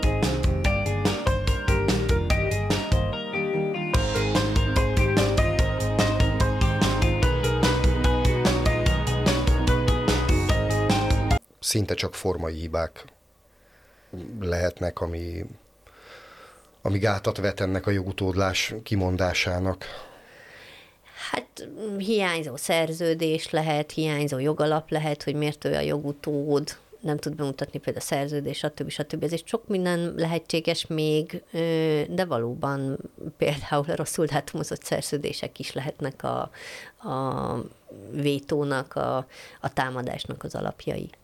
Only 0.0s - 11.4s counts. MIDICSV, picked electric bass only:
0, 0, Header, 1, 2, 480
1, 0, Start_track
1, 0, Tempo, 410116
1, 769, Time_signature, 4, 2, 24, 8
1, 13314, End_track
2, 0, Start_track
2, 0, Title_t, "Picked electric bass"
2, 0, Program_c, 0, 34
2, 31, Note_on_c, 0, 32, 84
2, 234, Note_off_c, 0, 32, 0
2, 272, Note_on_c, 0, 36, 69
2, 475, Note_off_c, 0, 36, 0
2, 517, Note_on_c, 0, 29, 78
2, 719, Note_off_c, 0, 29, 0
2, 752, Note_on_c, 0, 31, 87
2, 957, Note_off_c, 0, 31, 0
2, 1002, Note_on_c, 0, 31, 80
2, 1303, Note_off_c, 0, 31, 0
2, 1485, Note_on_c, 0, 31, 83
2, 1786, Note_off_c, 0, 31, 0
2, 1968, Note_on_c, 0, 31, 96
2, 2170, Note_off_c, 0, 31, 0
2, 2208, Note_on_c, 0, 34, 80
2, 2410, Note_off_c, 0, 34, 0
2, 2450, Note_on_c, 0, 29, 74
2, 2652, Note_off_c, 0, 29, 0
2, 2689, Note_on_c, 0, 31, 96
2, 2891, Note_off_c, 0, 31, 0
2, 2941, Note_on_c, 0, 31, 88
2, 3238, Note_off_c, 0, 31, 0
2, 3414, Note_on_c, 0, 31, 95
2, 3615, Note_off_c, 0, 31, 0
2, 4616, Note_on_c, 0, 32, 97
2, 4818, Note_off_c, 0, 32, 0
2, 4863, Note_on_c, 0, 32, 78
2, 5062, Note_off_c, 0, 32, 0
2, 5111, Note_on_c, 0, 32, 89
2, 5306, Note_off_c, 0, 32, 0
2, 5338, Note_on_c, 0, 32, 94
2, 5539, Note_off_c, 0, 32, 0
2, 5579, Note_on_c, 0, 32, 95
2, 5779, Note_off_c, 0, 32, 0
2, 5818, Note_on_c, 0, 44, 96
2, 6019, Note_off_c, 0, 44, 0
2, 6064, Note_on_c, 0, 32, 87
2, 6262, Note_off_c, 0, 32, 0
2, 6291, Note_on_c, 0, 31, 66
2, 6495, Note_off_c, 0, 31, 0
2, 6535, Note_on_c, 0, 32, 106
2, 6737, Note_off_c, 0, 32, 0
2, 6793, Note_on_c, 0, 32, 90
2, 6987, Note_off_c, 0, 32, 0
2, 7025, Note_on_c, 0, 32, 89
2, 7222, Note_off_c, 0, 32, 0
2, 7257, Note_on_c, 0, 32, 102
2, 7457, Note_off_c, 0, 32, 0
2, 7495, Note_on_c, 0, 32, 99
2, 7696, Note_off_c, 0, 32, 0
2, 7741, Note_on_c, 0, 44, 89
2, 7939, Note_off_c, 0, 44, 0
2, 7994, Note_on_c, 0, 32, 95
2, 8186, Note_off_c, 0, 32, 0
2, 8220, Note_on_c, 0, 32, 78
2, 8418, Note_off_c, 0, 32, 0
2, 8460, Note_on_c, 0, 35, 99
2, 8658, Note_off_c, 0, 35, 0
2, 8703, Note_on_c, 0, 35, 97
2, 8899, Note_off_c, 0, 35, 0
2, 8949, Note_on_c, 0, 35, 95
2, 9142, Note_off_c, 0, 35, 0
2, 9170, Note_on_c, 0, 35, 100
2, 9371, Note_off_c, 0, 35, 0
2, 9411, Note_on_c, 0, 35, 100
2, 9611, Note_off_c, 0, 35, 0
2, 9656, Note_on_c, 0, 47, 91
2, 9853, Note_off_c, 0, 47, 0
2, 9906, Note_on_c, 0, 35, 98
2, 10099, Note_off_c, 0, 35, 0
2, 10137, Note_on_c, 0, 34, 86
2, 10333, Note_off_c, 0, 34, 0
2, 10374, Note_on_c, 0, 35, 99
2, 10571, Note_off_c, 0, 35, 0
2, 10614, Note_on_c, 0, 35, 89
2, 10811, Note_off_c, 0, 35, 0
2, 10844, Note_on_c, 0, 35, 96
2, 11044, Note_off_c, 0, 35, 0
2, 11088, Note_on_c, 0, 35, 96
2, 11286, Note_off_c, 0, 35, 0
2, 11329, Note_on_c, 0, 35, 86
2, 11566, Note_on_c, 0, 47, 94
2, 11584, Note_off_c, 0, 35, 0
2, 11764, Note_off_c, 0, 47, 0
2, 11806, Note_on_c, 0, 35, 87
2, 12004, Note_off_c, 0, 35, 0
2, 12046, Note_on_c, 0, 30, 83
2, 12243, Note_off_c, 0, 30, 0
2, 12285, Note_on_c, 0, 32, 98
2, 12482, Note_off_c, 0, 32, 0
2, 12512, Note_on_c, 0, 32, 86
2, 12714, Note_off_c, 0, 32, 0
2, 12745, Note_on_c, 0, 32, 99
2, 12949, Note_off_c, 0, 32, 0
2, 12998, Note_on_c, 0, 32, 98
2, 13197, Note_off_c, 0, 32, 0
2, 13233, Note_on_c, 0, 32, 101
2, 13314, Note_off_c, 0, 32, 0
2, 13314, End_track
0, 0, End_of_file